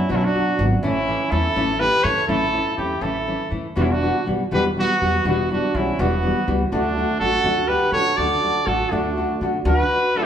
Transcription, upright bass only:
0.10 B1
0.59 G#1
0.83 A1
1.32 E2
1.56 A1
2.04 A2
2.29 A1
2.78 E2
3.01 A1
3.52 A2
3.77 E1
4.27 B1
4.52 E1
5.02 E2
5.25 E1
5.74 B1
5.99 E1
6.48 C#2
6.72 D2
7.21 A1
7.44 D2
7.92 D3
8.18 D2
8.67 A1
8.91 D2
9.41 D3
9.65 D2

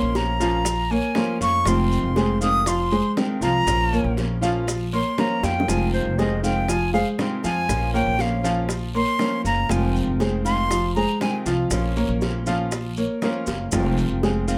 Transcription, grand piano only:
Already playing: A#3 A#4 C#5
0.40 F3 F4 F5
0.91 A#3 A#4 C#5
1.16 A#3 A#4 C#5
1.66 F3 F4 F5
2.16 G#3 G#4 C5
2.66 F3 F4 F5
2.92 G#3 G#4 C5
3.42 F3 F4 F5
3.92 A#3 A#4 C#5
4.42 F3 F4 F5
4.93 A#3 A#4 C#5
5.18 A#3 A#4 C#5
5.68 F3 F4 F5
6.19 G#3 G#4 C5
6.69 F3 F4 F5
6.94 G#3 G#4 C5
7.44 F3 F4 F5
7.94 A#3 A#4 C#5
8.44 F3 F4 F5
8.95 A#3 A#4 C#5
9.20 A#3 A#4 C#5
9.70 F3 F4 F5
10.20 G#3 G#4 C5
10.71 F3 F4 F5
10.96 G#3 G#4 C5
11.46 F3 F4 F5
11.96 A#3 A#4 C#5
12.47 F3 F4 F5
12.97 A#3 A#4 C#5
13.22 A#3 A#4 C#5
13.73 F3 F4 F5
14.23 G#3 G#4 C5

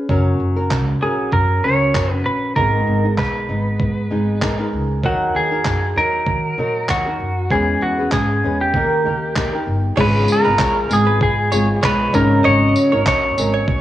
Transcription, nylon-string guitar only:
0.09 F#3 C#4 F#4 A#4
0.56 C#4 F#4 A#4
1.01 F#3 C#4 F#4 A#4
1.64 F#3 C#4 F#4 A#4
1.94 F#3 C#4 F#4 A#4
2.12 C#4 F#4
2.56 G#2 D#3 G#3 B3 D#4 A#4
3.05 G#3 B3 D#4
3.49 G#3 B3 D#4
4.10 G#3 B3 D#4
4.41 G#3 B3 D#4 A#4
4.58 G#3 B3 D#4 A#4
5.03 D#3 F#3 D#4 F#4 A#4
5.51 D#4 F#4 A#4
5.96 F#3 D#4 F#4 A#4
6.58 F#3 D#4 F#4 A#4
6.89 F#3 D#4 F#4 A#4
7.06 D#4 F#4 A#4
7.51 E3 G#3 C#4 G#4 B4
7.99 C#4 G#4 B4
8.43 G#3 C#4 G#4 B4
8.74 D#3 A#3 D#4 G4 A#4
9.05 A#3 D#4 G4 A#4
9.35 A#3 D#4 G4 A#4
9.53 D#4 G4 A#4
9.97 G#2 C#3 G#3 B3 F4 G#4
10.45 G#3 B3 F4 G#4
10.89 G#3 B3 F4 G#4
11.51 G#3 B3 F4 G#4
11.82 G#3 B3 F4 G#4
12.13 G#2 C#3 F#3 C#4 D#4 A#4
12.93 F#3 C#4 D#4 A#4
13.37 F#3 C#4 D#4 A#4

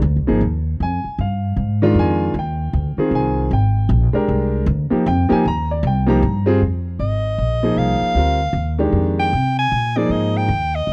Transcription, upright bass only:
0.02 D2
0.16 C2
0.29 G#1
0.41 D#2
0.80 F2
1.04 muted upright bass stroke
1.18 G2
1.56 G#2
1.94 F2
2.34 D#2
2.73 D2
2.97 muted upright bass stroke
3.11 C2
3.51 G#1
3.89 A#1
4.13 muted upright bass stroke
4.28 C2
4.66 D2
4.91 muted upright bass stroke
5.06 F2
5.31 muted upright bass stroke
5.45 D#2
5.83 C2
6.22 G2
6.62 F2
6.99 G#1
7.38 A#1
7.76 C2
8.01 muted upright bass stroke
8.15 D2
8.53 D#2
8.92 F2
9.33 C3
9.72 A#2
10.09 G#2
10.48 D#2
10.87 D2

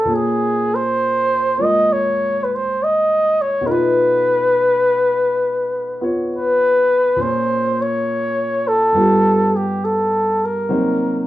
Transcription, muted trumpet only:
Already playing: A4
0.15 G#4
0.75 C5
1.64 D#5
1.92 C#5
2.44 B4
2.55 C5
2.83 D#5
3.41 C#5
3.67 A#4
3.71 B4
6.35 B4
7.21 C5
7.82 C#5
8.68 A4
9.56 G4
9.84 A4
10.45 A#4

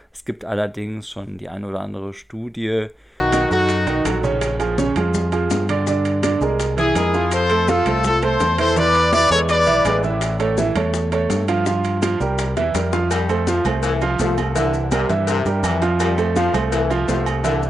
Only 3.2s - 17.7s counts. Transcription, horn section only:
Already playing: D#4 F#4
3.52 D#4 F#4
6.79 E4 G#4
7.34 A4 C5
7.70 F4 A4
8.06 F4 A4
8.24 A4 C5
8.60 A4 C5
8.78 B4 D5
9.14 B4 D5
9.32 A4 C#5
9.51 B4 D5

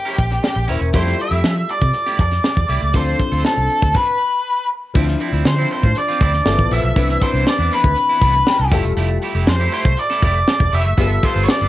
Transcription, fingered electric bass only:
0.18 A#1
0.56 A#1
0.68 D#1
0.81 E1
0.94 F2
1.31 F2
1.44 F3
1.81 C3
2.19 F2
2.57 E2
2.69 C2
2.82 C#2
2.94 D2
3.32 D2
3.57 C2
3.83 D2
4.95 D2
5.33 D2
5.45 D3
5.83 A2
6.21 D2
6.46 G1
6.59 A1
6.71 A#1
6.83 B1
6.96 C2
7.34 C2
7.59 E2
7.84 D2
8.21 C2
8.59 C2
8.72 F1
8.85 E1
8.97 F1
9.35 F1
9.47 F2
9.85 C2
10.23 F1
10.60 E1
10.73 F1
10.86 F#1
10.98 G1
11.36 G1
11.61 G1

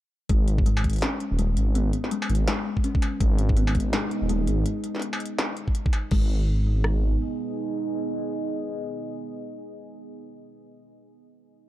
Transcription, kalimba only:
0.30 G#3
0.66 G#3
1.02 C#4
1.39 G#3
1.75 B3
2.11 G#3
2.48 G#3
2.84 C#4
3.21 G#3
3.57 B3
3.93 G#3
4.30 G#3
6.12 G#3

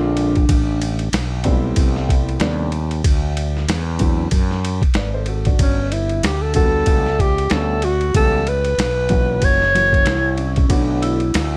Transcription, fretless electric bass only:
Already playing: A#1
0.49 A1
1.12 B1
1.77 C2
2.40 D#2
3.04 D2
3.68 E2
4.32 F#2
4.82 muted fretless electric bass stroke
4.95 G#1
5.60 G1
6.23 D2
6.87 C#2
7.51 D2
8.15 C#2
8.78 B1
9.43 F#1
10.06 C2
10.70 B1
11.35 D2

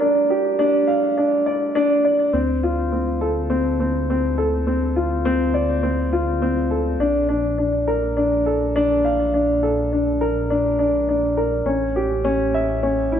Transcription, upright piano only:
Already playing: A#4
0.00 D4
0.30 G4
0.59 D4
0.87 F5
1.18 D4
1.46 D5
1.75 D4
2.05 D5
2.33 C4
2.63 F4
2.92 C4
3.21 A4
3.50 C4
3.80 C4
4.10 C4
4.38 A4
4.67 C4
4.96 F4
5.25 C4
5.54 D5
5.83 C4
6.13 F4
6.42 C4
6.71 A4
7.00 D4
7.29 D4
7.58 D4
7.88 A#4
8.17 D4
8.46 A4
8.76 D4
9.05 F5
9.34 D4
9.63 A4
9.93 D4
10.21 A#4
10.50 D4
10.79 D4
11.09 D4
11.37 A#4
11.66 C#4
11.96 G4
12.24 C#4
12.54 E5
12.83 C#4
13.12 E4

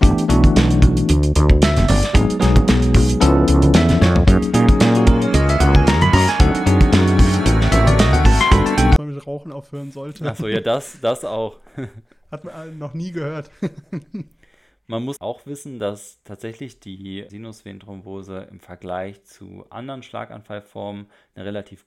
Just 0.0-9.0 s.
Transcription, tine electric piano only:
0.01 E3 A3 B3 D4 G4
0.28 E3 A3 B3 D4 F#4
1.64 E5
1.89 D5
2.13 F#3 G#3 B3 D#4 G#4
2.39 F#3 G#3 B3 D#4 G#4
3.20 F3 B3 C#4 E4 A4
3.76 E5
4.02 C#5
4.27 F#3 A#3 C#4 D#4 G#4
4.53 F#3 A#3 C#4 D#4 G#4
4.97 F#4
5.07 A#4
5.22 C#5
5.35 D#5
5.50 E5
5.60 F#5
5.76 G#5
5.88 A#5
6.02 B5
6.14 A#5
6.29 G#5
6.39 F#3 C4 D4 D#4 A4 F#5
6.66 F#3 C4 D4 D#4 G#4
7.72 E5
7.87 D5
8.00 D#5
8.13 F#5
8.26 A5
8.41 C6
8.51 G3 B3 D4 F#4 A4 B5
8.66 A5
8.78 G3 B3 D4 F#4 A4 G5
8.92 F#5

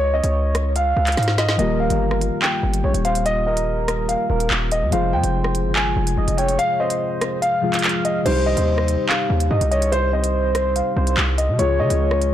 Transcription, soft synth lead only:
0.14 C#5
0.76 F5
1.59 A#4
2.84 C#5
3.05 C5
3.47 A#4
4.30 A#4
4.92 C5
6.18 D#5
6.38 C#5
6.80 C5
7.42 F5
8.26 C5
9.51 D#5
9.72 C#5
10.13 C5
10.97 C5
11.59 C#5

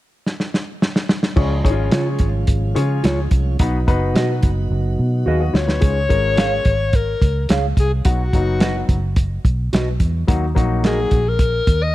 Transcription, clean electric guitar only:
1.92 F4 G#4 C#5
3.03 F4 G#4 C#5
4.15 F#4 B4 D#5
5.26 F#4 B4 D#5
6.37 G#4 C#5 F5
7.50 G#4 C#5 F5
8.61 F#4 B4 D#5
9.73 F#4 B4 D#5
10.84 F#4 A#4 D#5

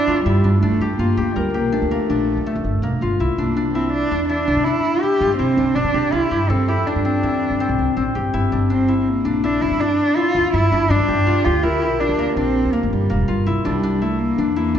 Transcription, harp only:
Already playing: D4 E4 G4
0.08 F4
0.26 E4
0.44 D4
0.62 D4
0.81 G4
0.99 F4
1.17 G4
1.36 A#4
1.54 G4
1.72 D4
1.91 A#3
2.10 D4
2.46 A3
2.83 A#3
3.02 F4
3.20 E4
3.38 D4
3.57 D4
3.75 E4
4.11 D4
4.29 E4
4.48 D4
4.66 D4
5.03 E4
5.21 F4
5.39 E4
5.57 D4
5.76 D4
5.94 G4
6.12 F4
6.31 G4
6.50 A4
6.68 G4
6.87 D4
7.05 C4
7.23 E4
7.60 C4
7.97 C4
8.15 G4
8.34 E4
8.52 D4
8.70 D4
8.88 E4
9.25 D4
9.44 E4
9.62 D4
9.80 D4
10.17 E4
10.35 F4
10.54 E4
10.72 D4
10.90 D4
11.08 G4
11.27 F4
11.45 G4
11.63 A#4
11.82 G4
12.00 D4
12.19 A#3
12.37 D4
12.73 A#3
13.10 A#3
13.28 F4
13.47 E4
13.65 D4
13.83 D4
14.02 E4
14.38 D4
14.56 E4
14.75 D4

